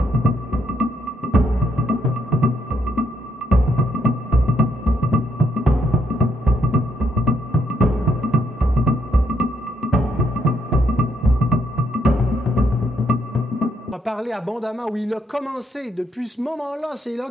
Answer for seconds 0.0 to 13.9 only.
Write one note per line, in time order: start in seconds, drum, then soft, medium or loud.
0.14 taiko low-mid medium
0.14 taiko mid medium
0.14 taiko high medium
0.14 high woodblock soft
0.25 taiko low-mid medium
0.25 taiko mid loud
0.25 taiko high medium
0.25 high woodblock soft
0.52 taiko medium
0.52 taiko high soft
0.52 high woodblock soft
0.69 taiko high medium
0.69 high woodblock soft
0.80 taiko high medium
0.80 high woodblock medium
1.07 high woodblock soft
1.24 taiko high medium
1.24 high woodblock soft
1.34 taiko loud
1.34 taiko low-mid loud
1.34 taiko mid loud
1.34 taiko high medium
1.34 high woodblock medium
1.62 taiko low-mid medium
1.62 taiko mid medium
1.62 high woodblock soft
1.78 taiko low-mid medium
1.78 taiko mid medium
1.78 taiko high medium
1.78 high woodblock soft
1.89 taiko high medium
1.89 high woodblock medium
2.05 taiko low-mid loud
2.05 taiko mid medium
2.16 high woodblock soft
2.32 taiko low-mid loud
2.32 taiko mid medium
2.32 taiko high medium
2.32 high woodblock soft
2.43 taiko low-mid loud
2.43 taiko mid medium
2.43 taiko high medium
2.43 high woodblock medium
2.70 taiko medium
2.70 high woodblock soft
2.86 taiko high medium
2.86 high woodblock soft
2.97 taiko high medium
2.97 high woodblock medium
3.41 high woodblock soft
3.51 taiko medium
3.51 taiko low-mid medium
3.51 taiko mid medium
3.51 taiko high medium
3.51 high woodblock medium
3.67 taiko low-mid medium
3.67 taiko mid medium
3.78 taiko low-mid medium
3.78 taiko mid loud
3.78 high woodblock soft
3.94 taiko high medium
3.94 high woodblock soft
4.05 taiko low-mid medium
4.05 taiko mid medium
4.05 taiko high medium
4.05 high woodblock medium
4.32 taiko medium
4.32 taiko low-mid medium
4.32 taiko mid medium
4.32 high woodblock soft
4.48 taiko low-mid medium
4.48 taiko mid medium
4.48 taiko high medium
4.48 high woodblock soft
4.59 taiko low-mid loud
4.59 taiko mid loud
4.59 taiko high medium
4.59 high woodblock medium
4.86 taiko medium
4.86 taiko high medium
4.86 high woodblock soft
5.02 taiko low-mid medium
5.02 taiko mid medium
5.02 taiko high medium
5.02 high woodblock soft
5.13 taiko low-mid loud
5.13 taiko mid medium
5.13 taiko high medium
5.13 high woodblock medium
5.40 taiko low-mid medium
5.40 taiko mid loud
5.40 high woodblock soft
5.56 taiko high medium
5.56 high woodblock soft
5.67 taiko loud
5.67 taiko low-mid medium
5.67 taiko mid medium
5.67 taiko high medium
5.67 high woodblock soft
5.83 taiko low-mid medium
5.83 taiko mid medium
5.94 taiko low-mid medium
5.94 taiko mid loud
5.94 high woodblock soft
6.10 taiko high medium
6.10 high woodblock soft
6.20 taiko low-mid loud
6.20 taiko mid medium
6.20 taiko high medium
6.20 high woodblock soft
6.47 taiko medium
6.47 taiko low-mid medium
6.47 taiko mid medium
6.47 high woodblock soft
6.63 taiko low-mid medium
6.63 taiko mid medium
6.63 taiko high medium
6.63 high woodblock soft
6.74 taiko low-mid medium
6.74 taiko mid loud
6.74 taiko high medium
6.74 high woodblock soft
7.01 taiko medium
7.01 taiko high soft
7.01 high woodblock soft
7.16 taiko low-mid medium
7.16 taiko mid medium
7.16 taiko high soft
7.16 high woodblock soft
7.27 taiko low-mid loud
7.27 taiko mid medium
7.27 taiko high medium
7.27 high woodblock medium
7.54 taiko low-mid medium
7.54 taiko mid medium
7.54 high woodblock soft
7.70 taiko high soft
7.70 high woodblock soft
7.80 taiko medium
7.80 taiko low-mid medium
7.80 taiko mid medium
7.80 taiko high medium
7.80 high woodblock medium
8.07 taiko low-mid loud
8.07 taiko mid medium
8.07 high woodblock soft
8.23 taiko high medium
8.23 high woodblock soft
8.34 taiko low-mid medium
8.34 taiko mid loud
8.34 taiko high medium
8.34 high woodblock medium
8.61 taiko medium
8.61 high woodblock soft
8.76 taiko low-mid medium
8.76 taiko mid medium
8.76 taiko high medium
8.76 high woodblock soft
8.86 taiko low-mid medium
8.86 taiko mid loud
8.86 taiko high medium
8.86 high woodblock medium
9.13 taiko medium
9.13 taiko high soft
9.13 high woodblock soft
9.29 taiko high soft
9.29 high woodblock soft
9.40 taiko high medium
9.40 high woodblock medium
9.67 high woodblock soft
9.83 taiko high medium
9.83 high woodblock soft
9.92 taiko loud
9.92 taiko low-mid loud
9.92 taiko mid medium
9.92 taiko high medium
9.92 high woodblock medium
10.19 taiko low-mid loud
10.19 taiko mid loud
10.19 high woodblock soft
10.36 taiko high medium
10.36 high woodblock soft
10.45 taiko low-mid medium
10.45 taiko mid medium
10.45 taiko high medium
10.45 high woodblock medium
10.72 taiko medium
10.72 taiko low-mid loud
10.72 taiko mid medium
10.72 high woodblock medium
10.88 taiko high medium
10.88 high woodblock soft
10.98 taiko low-mid medium
10.98 taiko mid medium
10.98 taiko high medium
10.98 high woodblock medium
11.25 taiko medium
11.25 taiko low-mid medium
11.25 taiko mid medium
11.25 taiko high soft
11.41 taiko low-mid medium
11.41 taiko mid medium
11.41 taiko high soft
11.41 high woodblock soft
11.52 taiko low-mid medium
11.52 taiko mid medium
11.52 taiko high medium
11.52 high woodblock medium
11.78 taiko low-mid medium
11.78 taiko mid medium
11.78 high woodblock soft
11.94 taiko high medium
11.94 high woodblock soft
12.05 taiko loud
12.05 taiko high medium
12.05 high woodblock medium
12.20 taiko low-mid loud
12.32 taiko high medium
12.46 taiko low-mid loud
12.46 taiko high medium
12.56 taiko medium
12.56 taiko low-mid medium
12.56 taiko high medium
12.56 high woodblock soft
12.72 taiko low-mid medium
12.82 taiko low-mid medium
12.82 taiko high medium
12.98 taiko low-mid medium
12.98 taiko high medium
13.09 taiko low-mid medium
13.09 taiko high medium
13.09 high woodblock medium
13.35 taiko low-mid medium
13.35 taiko high medium
13.51 taiko high soft
13.62 taiko high medium
13.62 high woodblock soft
13.88 taiko high medium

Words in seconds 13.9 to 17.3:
a parlé abondamment, où il a commencé, depuis ce moment-là, c'est là